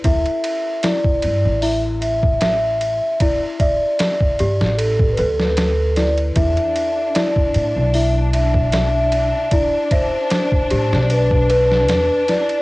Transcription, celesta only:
X:1
M:4/4
L:1/8
Q:"Swing 16ths" 1/4=76
K:Em
V:1 name="Celesta"
E z E2 E z e2 | E e2 G2 B2 E | E z E2 E z e2 | E e2 G2 B2 E |]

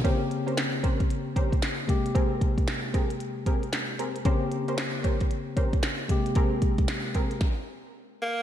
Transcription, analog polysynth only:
X:1
M:4/4
L:1/16
Q:"Swing 16ths" 1/4=114
K:Bbdor
V:1 name="Analog polysynth"
[DGBc] z2 [DGBc] z2 [DGBc] z3 [DGBc] z4 z | [CGAB]2 z4 [CGAB] z3 [CGAB] z3 [CGAB] z | [DGBc] z2 [DGBc] z2 [DGBc] z3 [DGBc] z4 z | [CGAB]2 z4 [CGAB] z8 z |]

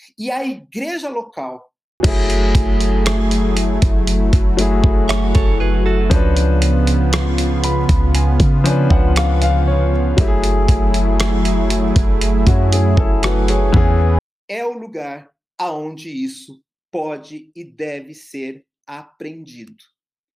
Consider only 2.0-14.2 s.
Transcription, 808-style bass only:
X:1
M:4/4
L:1/16
Q:1/4=59
K:F#m
V:1 name="808-style bass" clef=bass
F,,,2 F,,,4- F,,, F,,,2 F,,,2 F,,,2 F,,,3 | C,,6- C,, C,,2 C,2 C,,4- C,, | F,,,2 F,,,4- F,,, F,,,2 F,,2 F,,,3 E,,2 |]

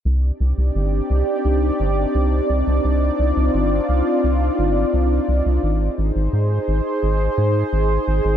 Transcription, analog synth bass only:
X:1
M:4/4
L:1/16
Q:1/4=86
K:Cm
V:1 name="Analog synth bass" clef=bass
C,, z C,, C,, G,,, z C,, z C,, z G,,, z C,, z C,, C,, | C,, z C,, C,, G,,, z C,, z C,, z G,,, z C,, z C,, C,, | A,,, z A,,, A,,, A,, z A,,, z A,,, z A,, z A,,, z A,,, A,,, |]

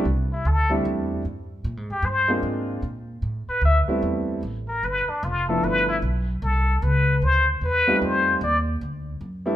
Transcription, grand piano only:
X:1
M:4/4
L:1/8
Q:"Swing" 1/4=151
K:Clyd
V:1 name="Grand piano"
z3 [G,A,CDE]3 z2 | z3 [^G,^A,^B,D^E]3 z2 | z3 [G,A,B,CE]3 z2 | z3 [=F,A,B,DE]3 z2 |
z6 z [G,A,C^D=F]- | [G,A,C^D=F]2 z4 z [G,A,B,=DE] |]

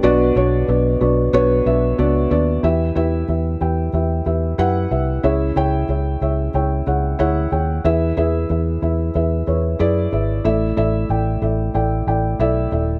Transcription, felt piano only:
X:1
M:4/4
L:1/8
Q:1/4=92
K:Edor
V:1 name="Felt piano"
[B,DFBd] [B,DFBc] [B,DFBd] [B,DFBd] [B,DFBc] [B,DFBe] [B,DFBd] [B,DFBd] | [EGBe] [EGBe] [EGBe] [EGBg] [EGBe] [EGBe] [EGBf] [EGBe] | [E^Gce] [EGc=g] [E^Gce] [EGce] [EGc=g] [E^Gcf] [EGcf] [EGc=g] | [E^GBe] [EGBe] [EGBe] [EGBe] [EGBe] [EGBc] [EGBd] [EGBe] |
[EAde] [EAde] [EAdg] [EAde] [EAdg] [EAdg] [EAde] [EAde] |]
V:2 name="Felt piano" clef=bass
B,,3 z4 z | E,3 z4 z | C,3 z4 z | E,3 z4 z |
A,,3 z4 z |]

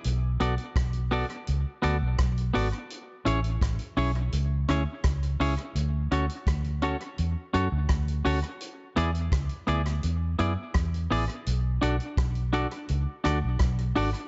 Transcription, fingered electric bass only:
X:1
M:4/4
L:1/16
Q:1/4=84
K:Bdor
V:1 name="Fingered electric bass" clef=bass
B,,,2 B,,, z B,,,3 z C,, z D,, B,,, B,,,2 G,,, z | z2 A,,,2 A,,, z B,,,2 C,,2 D,, z C,,2 C,, z | D,,2 D,, z D,,3 z E,, z F,, D,, D,,2 D,, z | z2 E,,2 C,, z D,,2 E,,2 F,, z E,,2 A,,, z |
B,,,2 B,,, z B,,,3 z C,, z D,, B,,, B,,,2 G,,, z |]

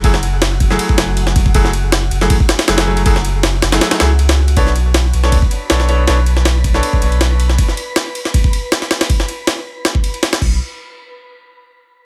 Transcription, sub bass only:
X:1
M:4/4
L:1/8
Q:"Swing 16ths" 1/4=159
K:Bm
V:1 name="Sub bass" clef=bass
F,,,3 F,,, z F,,,3 | F,,,3 F,,, A,,, z F,,,2 | F,,,3 F,,, z C,,3 | B,,,3 B,,, D,, z B,,,2 |
B,,,3 B,,, z B,,,3 | z8 | z6 z B,,, | z8 |]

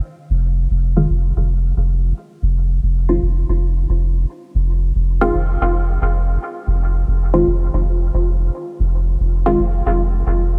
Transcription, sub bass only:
X:1
M:4/4
L:1/16
Q:1/4=113
K:Fm
V:1 name="Sub bass" clef=bass
z2 F,,,3 F,,,3 F,,,2 F,,,3 F,,,3 | z2 F,,,3 F,,,3 F,,,2 F,,,3 F,,,3 | z2 F,,,3 F,,,3 F,,,2 F,,,3 F,,,3 | z2 F,,,3 F,,,3 F,,,2 F,,,3 F,,,3 |
z2 F,,,3 F,,,3 F,,,2 F,,,3 F,,,3 |]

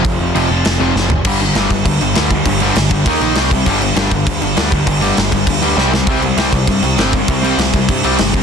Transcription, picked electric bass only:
X:1
M:4/4
L:1/8
Q:1/4=199
K:Cdor
V:1 name="Picked electric bass" clef=bass
F,,, F,,, F,,, F,,, F,,, F,,, ^F,,,2 | G,,,2 G,,, G,,, D,, G,,, D,,2 | G,,,2 G,,, G,,, E,, B,,, C,,2 | G,,,2 G,,, G,,, D,, G,,, D,,2 |
G,,,2 G,,, G,,, D,, D,, C,,2 | C,,2 C,, C,, G,, C,, G,,,2 | C,,2 C,, C,, G,, C,, G,,,2 |]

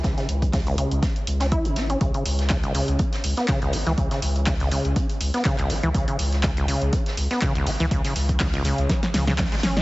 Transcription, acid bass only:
X:1
M:4/4
L:1/16
Q:"Swing 16ths" 1/4=122
K:C#m
V:1 name="Acid bass" clef=bass
C, C, z2 C, C,, C,2 C z2 C E C, C C | C, C, z2 C, C,, C,2 C z2 B, C, C,, F, E, | C, C, z2 C, C,, C,2 C z2 B, C, C,, F, E, | C, C, z2 C, C,, C,2 C z2 B, C, C,, F, E, |
C, C, z2 C, C,, C,2 C z C, C, C, G, C E |]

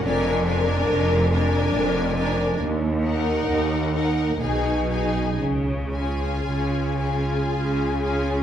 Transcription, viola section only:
X:1
M:3/4
L:1/8
Q:1/4=66
K:C#mix
V:1 name="Viola section"
=D D2 D2 D | z D2 D D D | z E2 E2 E |]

